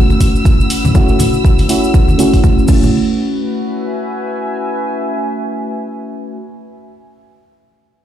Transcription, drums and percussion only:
0, 0, Header, 1, 2, 480
1, 0, Start_track
1, 0, Key_signature, 3, "minor"
1, 0, Tempo, 495868
1, 919, Time_signature, 4, 2, 24, 8
1, 7789, End_track
2, 0, Start_track
2, 0, Title_t, "Drums"
2, 97, Note_on_c, 9, 63, 77
2, 102, Note_on_c, 9, 69, 22
2, 194, Note_off_c, 9, 63, 0
2, 199, Note_off_c, 9, 69, 0
2, 199, Note_on_c, 9, 36, 55
2, 199, Note_on_c, 9, 46, 98
2, 199, Note_on_c, 9, 69, 93
2, 296, Note_off_c, 9, 36, 0
2, 296, Note_off_c, 9, 46, 0
2, 296, Note_off_c, 9, 69, 0
2, 343, Note_on_c, 9, 69, 33
2, 432, Note_on_c, 9, 63, 62
2, 439, Note_on_c, 9, 36, 106
2, 440, Note_off_c, 9, 69, 0
2, 442, Note_on_c, 9, 69, 50
2, 529, Note_off_c, 9, 63, 0
2, 536, Note_off_c, 9, 36, 0
2, 539, Note_off_c, 9, 69, 0
2, 585, Note_on_c, 9, 69, 24
2, 679, Note_on_c, 9, 46, 103
2, 680, Note_off_c, 9, 69, 0
2, 680, Note_on_c, 9, 69, 76
2, 776, Note_off_c, 9, 46, 0
2, 777, Note_off_c, 9, 69, 0
2, 819, Note_on_c, 9, 63, 76
2, 822, Note_on_c, 9, 64, 72
2, 822, Note_on_c, 9, 69, 37
2, 916, Note_off_c, 9, 63, 0
2, 918, Note_off_c, 9, 69, 0
2, 918, Note_on_c, 9, 69, 46
2, 919, Note_off_c, 9, 64, 0
2, 919, Note_on_c, 9, 36, 107
2, 1015, Note_off_c, 9, 69, 0
2, 1016, Note_off_c, 9, 36, 0
2, 1050, Note_on_c, 9, 69, 26
2, 1147, Note_off_c, 9, 69, 0
2, 1153, Note_on_c, 9, 63, 86
2, 1156, Note_on_c, 9, 64, 78
2, 1159, Note_on_c, 9, 46, 98
2, 1159, Note_on_c, 9, 69, 86
2, 1250, Note_off_c, 9, 63, 0
2, 1253, Note_off_c, 9, 64, 0
2, 1256, Note_off_c, 9, 46, 0
2, 1256, Note_off_c, 9, 69, 0
2, 1294, Note_on_c, 9, 69, 33
2, 1391, Note_off_c, 9, 69, 0
2, 1399, Note_on_c, 9, 36, 103
2, 1408, Note_on_c, 9, 69, 46
2, 1496, Note_off_c, 9, 36, 0
2, 1504, Note_off_c, 9, 69, 0
2, 1535, Note_on_c, 9, 69, 25
2, 1540, Note_on_c, 9, 63, 61
2, 1541, Note_on_c, 9, 46, 57
2, 1631, Note_off_c, 9, 69, 0
2, 1637, Note_off_c, 9, 46, 0
2, 1637, Note_off_c, 9, 63, 0
2, 1638, Note_on_c, 9, 46, 97
2, 1639, Note_on_c, 9, 69, 85
2, 1735, Note_off_c, 9, 46, 0
2, 1736, Note_off_c, 9, 69, 0
2, 1781, Note_on_c, 9, 69, 38
2, 1877, Note_off_c, 9, 69, 0
2, 1879, Note_on_c, 9, 36, 113
2, 1880, Note_on_c, 9, 69, 51
2, 1976, Note_off_c, 9, 36, 0
2, 1977, Note_off_c, 9, 69, 0
2, 2016, Note_on_c, 9, 63, 91
2, 2022, Note_on_c, 9, 69, 23
2, 2113, Note_off_c, 9, 63, 0
2, 2118, Note_off_c, 9, 69, 0
2, 2118, Note_on_c, 9, 46, 95
2, 2124, Note_on_c, 9, 69, 80
2, 2215, Note_off_c, 9, 46, 0
2, 2221, Note_off_c, 9, 69, 0
2, 2261, Note_on_c, 9, 36, 55
2, 2261, Note_on_c, 9, 46, 54
2, 2263, Note_on_c, 9, 69, 31
2, 2354, Note_on_c, 9, 63, 60
2, 2357, Note_off_c, 9, 46, 0
2, 2358, Note_off_c, 9, 36, 0
2, 2359, Note_off_c, 9, 69, 0
2, 2359, Note_on_c, 9, 36, 108
2, 2359, Note_on_c, 9, 69, 53
2, 2451, Note_off_c, 9, 63, 0
2, 2456, Note_off_c, 9, 36, 0
2, 2456, Note_off_c, 9, 69, 0
2, 2503, Note_on_c, 9, 69, 23
2, 2592, Note_off_c, 9, 69, 0
2, 2592, Note_on_c, 9, 69, 90
2, 2599, Note_on_c, 9, 36, 104
2, 2599, Note_on_c, 9, 49, 84
2, 2689, Note_off_c, 9, 69, 0
2, 2695, Note_off_c, 9, 36, 0
2, 2696, Note_off_c, 9, 49, 0
2, 2740, Note_on_c, 9, 69, 38
2, 2743, Note_on_c, 9, 63, 84
2, 2744, Note_on_c, 9, 64, 74
2, 2837, Note_off_c, 9, 69, 0
2, 2840, Note_off_c, 9, 63, 0
2, 2841, Note_off_c, 9, 64, 0
2, 7789, End_track
0, 0, End_of_file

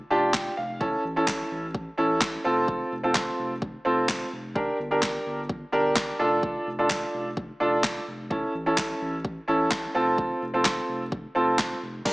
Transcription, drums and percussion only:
0, 0, Header, 1, 2, 480
1, 0, Start_track
1, 0, Tempo, 468750
1, 826, Time_signature, 4, 2, 24, 8
1, 12420, End_track
2, 0, Start_track
2, 0, Title_t, "Drums"
2, 342, Note_on_c, 9, 38, 86
2, 347, Note_on_c, 9, 39, 103
2, 349, Note_on_c, 9, 36, 110
2, 444, Note_off_c, 9, 38, 0
2, 450, Note_off_c, 9, 39, 0
2, 451, Note_off_c, 9, 36, 0
2, 827, Note_on_c, 9, 36, 106
2, 929, Note_off_c, 9, 36, 0
2, 1301, Note_on_c, 9, 38, 80
2, 1306, Note_on_c, 9, 39, 99
2, 1309, Note_on_c, 9, 36, 101
2, 1403, Note_off_c, 9, 38, 0
2, 1409, Note_off_c, 9, 39, 0
2, 1411, Note_off_c, 9, 36, 0
2, 1787, Note_on_c, 9, 36, 116
2, 1889, Note_off_c, 9, 36, 0
2, 2261, Note_on_c, 9, 38, 86
2, 2266, Note_on_c, 9, 39, 111
2, 2268, Note_on_c, 9, 36, 109
2, 2363, Note_off_c, 9, 38, 0
2, 2368, Note_off_c, 9, 39, 0
2, 2370, Note_off_c, 9, 36, 0
2, 2746, Note_on_c, 9, 36, 104
2, 2848, Note_off_c, 9, 36, 0
2, 3220, Note_on_c, 9, 38, 80
2, 3225, Note_on_c, 9, 39, 100
2, 3228, Note_on_c, 9, 36, 105
2, 3323, Note_off_c, 9, 38, 0
2, 3328, Note_off_c, 9, 39, 0
2, 3331, Note_off_c, 9, 36, 0
2, 3706, Note_on_c, 9, 36, 117
2, 3809, Note_off_c, 9, 36, 0
2, 4180, Note_on_c, 9, 38, 90
2, 4186, Note_on_c, 9, 39, 109
2, 4187, Note_on_c, 9, 36, 105
2, 4283, Note_off_c, 9, 38, 0
2, 4288, Note_off_c, 9, 39, 0
2, 4290, Note_off_c, 9, 36, 0
2, 4666, Note_on_c, 9, 36, 103
2, 4768, Note_off_c, 9, 36, 0
2, 5141, Note_on_c, 9, 38, 79
2, 5146, Note_on_c, 9, 39, 95
2, 5148, Note_on_c, 9, 36, 105
2, 5243, Note_off_c, 9, 38, 0
2, 5249, Note_off_c, 9, 39, 0
2, 5251, Note_off_c, 9, 36, 0
2, 5626, Note_on_c, 9, 36, 118
2, 5729, Note_off_c, 9, 36, 0
2, 6100, Note_on_c, 9, 38, 91
2, 6105, Note_on_c, 9, 39, 109
2, 6107, Note_on_c, 9, 36, 106
2, 6202, Note_off_c, 9, 38, 0
2, 6208, Note_off_c, 9, 39, 0
2, 6209, Note_off_c, 9, 36, 0
2, 6585, Note_on_c, 9, 36, 104
2, 6687, Note_off_c, 9, 36, 0
2, 7060, Note_on_c, 9, 38, 79
2, 7065, Note_on_c, 9, 39, 101
2, 7068, Note_on_c, 9, 36, 106
2, 7162, Note_off_c, 9, 38, 0
2, 7167, Note_off_c, 9, 39, 0
2, 7171, Note_off_c, 9, 36, 0
2, 7547, Note_on_c, 9, 36, 117
2, 7649, Note_off_c, 9, 36, 0
2, 8022, Note_on_c, 9, 38, 89
2, 8027, Note_on_c, 9, 39, 110
2, 8028, Note_on_c, 9, 36, 106
2, 8124, Note_off_c, 9, 38, 0
2, 8129, Note_off_c, 9, 39, 0
2, 8131, Note_off_c, 9, 36, 0
2, 8506, Note_on_c, 9, 36, 104
2, 8609, Note_off_c, 9, 36, 0
2, 8980, Note_on_c, 9, 38, 77
2, 8986, Note_on_c, 9, 39, 97
2, 8989, Note_on_c, 9, 36, 105
2, 9083, Note_off_c, 9, 38, 0
2, 9088, Note_off_c, 9, 39, 0
2, 9092, Note_off_c, 9, 36, 0
2, 9468, Note_on_c, 9, 36, 118
2, 9570, Note_off_c, 9, 36, 0
2, 9941, Note_on_c, 9, 38, 90
2, 9946, Note_on_c, 9, 39, 111
2, 9948, Note_on_c, 9, 36, 105
2, 10043, Note_off_c, 9, 38, 0
2, 10048, Note_off_c, 9, 39, 0
2, 10051, Note_off_c, 9, 36, 0
2, 10427, Note_on_c, 9, 36, 104
2, 10529, Note_off_c, 9, 36, 0
2, 10900, Note_on_c, 9, 38, 82
2, 10905, Note_on_c, 9, 39, 95
2, 10909, Note_on_c, 9, 36, 103
2, 11002, Note_off_c, 9, 38, 0
2, 11008, Note_off_c, 9, 39, 0
2, 11012, Note_off_c, 9, 36, 0
2, 11387, Note_on_c, 9, 36, 114
2, 11490, Note_off_c, 9, 36, 0
2, 11861, Note_on_c, 9, 38, 92
2, 11866, Note_on_c, 9, 39, 108
2, 11867, Note_on_c, 9, 36, 107
2, 11963, Note_off_c, 9, 38, 0
2, 11969, Note_off_c, 9, 39, 0
2, 11970, Note_off_c, 9, 36, 0
2, 12345, Note_on_c, 9, 36, 103
2, 12345, Note_on_c, 9, 38, 51
2, 12345, Note_on_c, 9, 49, 93
2, 12420, Note_off_c, 9, 36, 0
2, 12420, Note_off_c, 9, 38, 0
2, 12420, Note_off_c, 9, 49, 0
2, 12420, End_track
0, 0, End_of_file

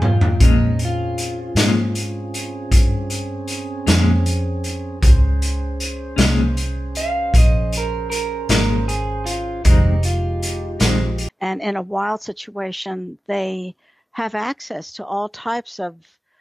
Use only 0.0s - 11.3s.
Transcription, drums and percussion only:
0, 0, Header, 1, 2, 480
1, 0, Start_track
1, 0, Tempo, 771208
1, 250, Time_signature, 12, 3, 24, 8
1, 7026, End_track
2, 0, Start_track
2, 0, Title_t, "Drums"
2, 12, Note_on_c, 9, 45, 70
2, 74, Note_off_c, 9, 45, 0
2, 133, Note_on_c, 9, 43, 76
2, 195, Note_off_c, 9, 43, 0
2, 252, Note_on_c, 9, 36, 94
2, 252, Note_on_c, 9, 42, 77
2, 314, Note_off_c, 9, 36, 0
2, 314, Note_off_c, 9, 42, 0
2, 493, Note_on_c, 9, 42, 49
2, 555, Note_off_c, 9, 42, 0
2, 734, Note_on_c, 9, 42, 57
2, 796, Note_off_c, 9, 42, 0
2, 972, Note_on_c, 9, 42, 79
2, 978, Note_on_c, 9, 38, 98
2, 1034, Note_off_c, 9, 42, 0
2, 1040, Note_off_c, 9, 38, 0
2, 1215, Note_on_c, 9, 42, 55
2, 1277, Note_off_c, 9, 42, 0
2, 1457, Note_on_c, 9, 42, 49
2, 1519, Note_off_c, 9, 42, 0
2, 1690, Note_on_c, 9, 36, 75
2, 1691, Note_on_c, 9, 42, 74
2, 1752, Note_off_c, 9, 36, 0
2, 1753, Note_off_c, 9, 42, 0
2, 1929, Note_on_c, 9, 42, 50
2, 1991, Note_off_c, 9, 42, 0
2, 2163, Note_on_c, 9, 42, 47
2, 2225, Note_off_c, 9, 42, 0
2, 2409, Note_on_c, 9, 42, 75
2, 2416, Note_on_c, 9, 38, 96
2, 2472, Note_off_c, 9, 42, 0
2, 2478, Note_off_c, 9, 38, 0
2, 2651, Note_on_c, 9, 42, 56
2, 2713, Note_off_c, 9, 42, 0
2, 2887, Note_on_c, 9, 42, 46
2, 2949, Note_off_c, 9, 42, 0
2, 3128, Note_on_c, 9, 36, 90
2, 3128, Note_on_c, 9, 42, 68
2, 3190, Note_off_c, 9, 36, 0
2, 3190, Note_off_c, 9, 42, 0
2, 3373, Note_on_c, 9, 42, 53
2, 3435, Note_off_c, 9, 42, 0
2, 3611, Note_on_c, 9, 42, 56
2, 3673, Note_off_c, 9, 42, 0
2, 3845, Note_on_c, 9, 42, 75
2, 3852, Note_on_c, 9, 38, 105
2, 3908, Note_off_c, 9, 42, 0
2, 3914, Note_off_c, 9, 38, 0
2, 4089, Note_on_c, 9, 42, 54
2, 4152, Note_off_c, 9, 42, 0
2, 4327, Note_on_c, 9, 42, 57
2, 4389, Note_off_c, 9, 42, 0
2, 4567, Note_on_c, 9, 36, 84
2, 4571, Note_on_c, 9, 42, 82
2, 4629, Note_off_c, 9, 36, 0
2, 4634, Note_off_c, 9, 42, 0
2, 4808, Note_on_c, 9, 42, 56
2, 4870, Note_off_c, 9, 42, 0
2, 5051, Note_on_c, 9, 42, 58
2, 5113, Note_off_c, 9, 42, 0
2, 5285, Note_on_c, 9, 42, 78
2, 5291, Note_on_c, 9, 38, 101
2, 5347, Note_off_c, 9, 42, 0
2, 5353, Note_off_c, 9, 38, 0
2, 5531, Note_on_c, 9, 42, 52
2, 5593, Note_off_c, 9, 42, 0
2, 5766, Note_on_c, 9, 42, 55
2, 5828, Note_off_c, 9, 42, 0
2, 6004, Note_on_c, 9, 42, 70
2, 6007, Note_on_c, 9, 36, 90
2, 6067, Note_off_c, 9, 42, 0
2, 6069, Note_off_c, 9, 36, 0
2, 6242, Note_on_c, 9, 42, 50
2, 6305, Note_off_c, 9, 42, 0
2, 6488, Note_on_c, 9, 42, 56
2, 6551, Note_off_c, 9, 42, 0
2, 6720, Note_on_c, 9, 42, 74
2, 6727, Note_on_c, 9, 38, 93
2, 6783, Note_off_c, 9, 42, 0
2, 6789, Note_off_c, 9, 38, 0
2, 6960, Note_on_c, 9, 42, 45
2, 7023, Note_off_c, 9, 42, 0
2, 7026, End_track
0, 0, End_of_file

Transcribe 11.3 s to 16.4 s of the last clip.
and in a wild situation they have access to all types of